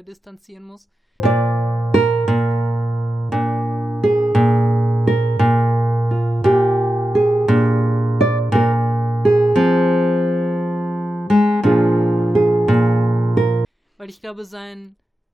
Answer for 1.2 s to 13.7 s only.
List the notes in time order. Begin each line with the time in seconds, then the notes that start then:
Already playing: F3 F4
1.23 A#2 D5
1.94 A#4
2.28 A#2
3.32 A#2 D4
4.03 G#4
4.35 A#2
5.07 A#4
5.39 A#2
6.11 F4
6.44 A#2 G4
7.15 G#4
7.48 A#2 D4
8.21 D5
8.52 A#2 A#4
9.25 G#4
9.56 F3 C4
11.30 G#3
11.63 A#2 F3 D4 F4 G#4
12.35 G#4
12.68 A#2
13.37 A#4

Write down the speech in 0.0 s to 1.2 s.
distanzieren muss.